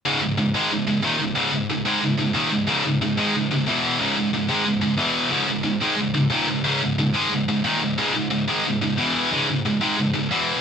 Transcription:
X:1
M:4/4
L:1/8
Q:1/4=181
K:C#m
V:1 name="Distorted electric guitar" clef=bass
[C,,G,,C,] [C,,G,,] [C,,G,,] [G,,D,G,] [C,,G,,] [C,,G,,] [D,,^A,,D,] [C,,G,,] | [C,,G,,C,] [C,,G,,] [C,,G,,] [G,,D,G,] [C,,G,,] [C,,G,,] [D,,^A,,D,] [C,,G,,] | [C,,G,,C,] [C,,G,,] [C,,G,,] [G,,D,G,] [C,,G,,] [C,,G,,] [E,,B,,E,]2 | [C,,G,,C,] [C,,G,,] [C,,G,,] [G,,D,G,] [C,,G,,] [C,,G,,] [E,,B,,E,]2 |
[C,,G,,C,] [C,,G,,] [C,,G,,] [G,,D,G,] [C,,G,,] [C,,G,,] [D,,^A,,D,] [C,,G,,] | [C,,G,,C,] [C,,G,,] [C,,G,,] [G,,D,G,] [C,,G,,] [C,,G,,] [D,,^A,,D,] [C,,G,,] | [C,,G,,C,] [C,,G,,] [C,,G,,] [G,,D,G,] [C,,G,,] [C,,G,,] [E,,B,,E,]2 | [C,,G,,C,] [C,,G,,] [C,,G,,] [G,,D,G,] [C,,G,,] [C,,G,,] [E,,B,,E,]2 |]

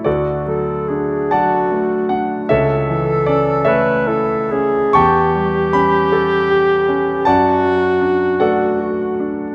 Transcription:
X:1
M:6/8
L:1/8
Q:3/8=51
K:A
V:1 name="Alto saxophone"
F A G F2 z | A3 B A G | [K:D] G6 | F4- F z |]
V:2 name="Grand piano"
[FAd]3 [dfa]2 f | [Ace]2 d [Ace]3 | [K:D] [gac']2 b4 | [dfa]3 [Adf] z2 |]
V:3 name="Grand piano"
D,, F, D F, A, D | C,, E, C A, E C | [K:D] E,, G, C A G C | F,, F, D A, F D |]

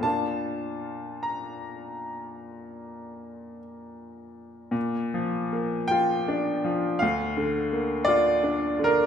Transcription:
X:1
M:4/4
L:1/16
Q:1/4=52
K:Bb
V:1 name="Grand piano"
a4 b8 z4 | z4 g4 f4 d3 B |]
V:2 name="Grand piano"
[B,,B,DF]16 | (3B,,2 F,2 B,2 (3F2 D2 F,2 (3D,,2 D,2 B,2 (3F2 D2 D,2 |]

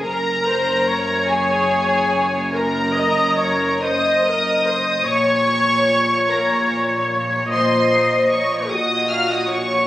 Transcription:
X:1
M:6/8
L:1/16
Q:3/8=49
K:Bbm
V:1 name="Violin section"
b6 a6 | b6 e'6 | d'6 b2 z4 | c'4 d'2 e'2 f' e' d'2 |]
V:2 name="Violin section"
B6 A6 | B6 e6 | d6 B2 z4 | c4 d2 e2 f e d2 |]
V:3 name="Viola section"
B2 c2 d8 | B2 e2 d2 c2 B2 c2 | d12 | e6 G6 |]
V:4 name="Cello section" clef=bass
G,,12- | G,,12 | B,,12 | B,,6 B,,6 |]
V:5 name="Double bass section" clef=bass
G,,,12- | G,,,12 | B,,,12 | B,,,6 B,,,6 |]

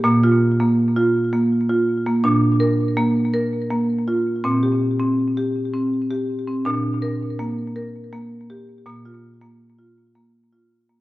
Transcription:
X:1
M:3/4
L:1/16
Q:1/4=82
K:Bb
V:1 name="Marimba"
B, F2 B,2 F2 B,2 F2 B, | D2 B2 B,2 B2 B,2 F2 | C G2 C2 G2 C2 G2 C | D2 B2 B,2 B2 B,2 G2 |
B, F2 B,2 F2 B,2 F2 B, |]
V:2 name="Marimba" clef=bass
B,,12 | B,,12 | B,,12 | B,,12 |
B,,12 |]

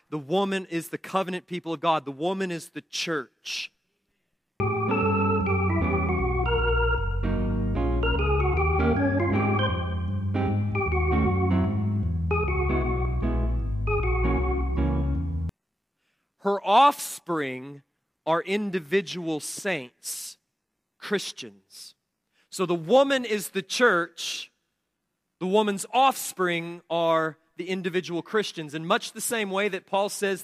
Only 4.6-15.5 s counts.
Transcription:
X:1
M:4/4
L:1/8
Q:"Swing" 1/4=154
K:Dblyd
V:1 name="Tonewheel organ"
G =A3 G =E G _G- | _G ^A3 z4 | z B A _G =G B, D F | G c z4 z G |
_G3 z4 ^G | _G3 z4 A | _G3 z4 z |]
V:2 name="Hollow-body jazz guitar"
z [G,=B,^C]3 z2 [G,B,C] z | z4 z [^F,^A,^D]3 | [A,DF] z4 [E,B,DG] z2 | [A,CEG] z4 [A,CEG] z2 |
z [E,=A,D_G] z [_G,C_F] z4 | z [A,_C_F] z2 [A,CF] z3 | z [_F,B,D] z2 [F,B,D] z3 |]
V:3 name="Tonewheel organ" clef=bass
=A,,2 G,,2 _G,,2 =E,,2 | =B,,,2 ^A,,,2 ^F,,,2 _A,,,2 | B,,,2 D,,2 E,,2 G,,2 | A,,2 F,,2 G,,2 A,, A,, |
E,,2 _G,,2 ^G,,2 =E,,2 | D,,2 _C,,2 B,,,2 A,,,2 | B,,,2 C,,2 D,,2 _F,,2 |]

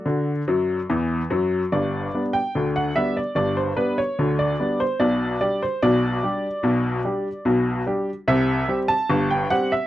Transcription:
X:1
M:2/4
L:1/16
Q:1/4=73
K:G
V:1 name="Upright piano"
[Ad]4 z4 | d3 g2 f e d | d c B ^c2 d2 =c | d2 d c d4- |
d6 z2 | e3 a2 g f e |]
V:2 name="Upright piano" clef=bass
[D,F]2 [F,,F,]2 [E,,E,]2 [F,,F,]2 | [G,,,G,,]2 [G,B,D]2 [D,,D,]2 [G,B,D]2 | [G,,,G,,]2 [G,B,D]2 [D,,D,]2 [G,B,D]2 | [B,,,B,,]2 [G,DG]2 [B,,,B,,]2 [G,DG]2 |
[B,,,B,,]2 [G,DG]2 [B,,,B,,]2 [G,DG]2 | [C,,C,]2 [G,CG]2 [G,,,G,,]2 [G,CG]2 |]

